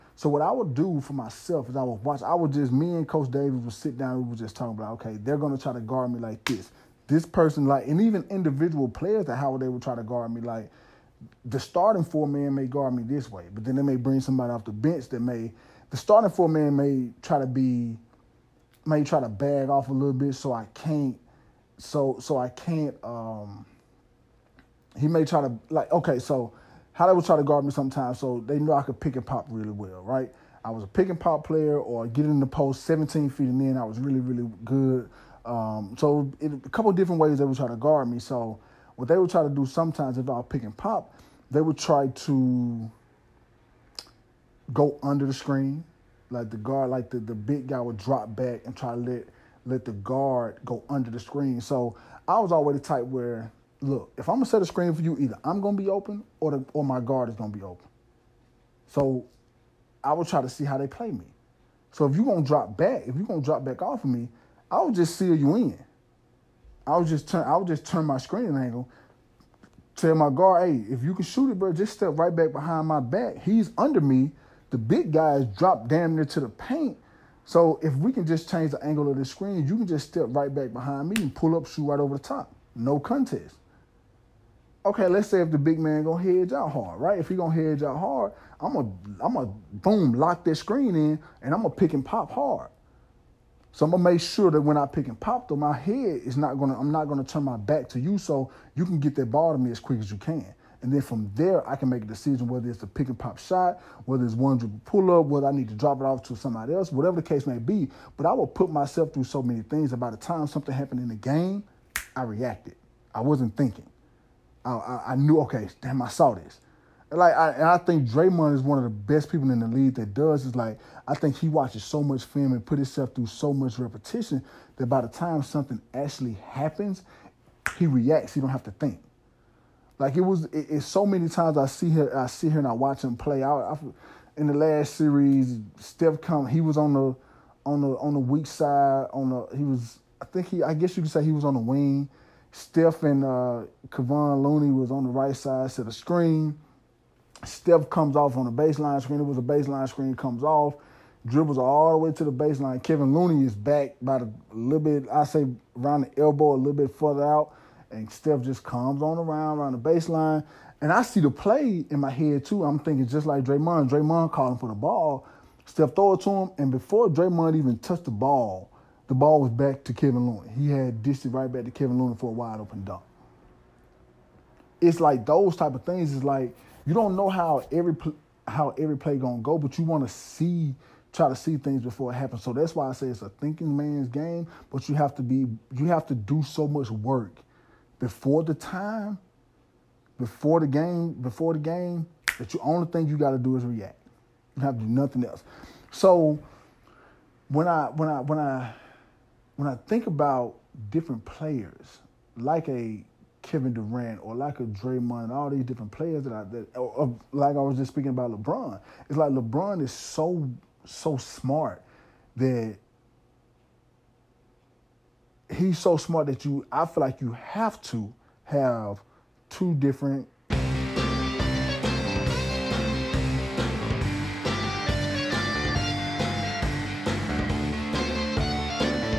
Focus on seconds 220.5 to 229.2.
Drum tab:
HH |o---o---o---o---|o---o---o---o---|o---o---o---o---|o---o---o---o---|
SD |----oo------o---|----o-------o---|----o-------o---|----o-------o---|
BD |o-------o------o|o-------o------o|o-------o------o|o-------o------o|

HH |o---o---o---o---|
SD |----o-------o---|
BD |o-------o------o|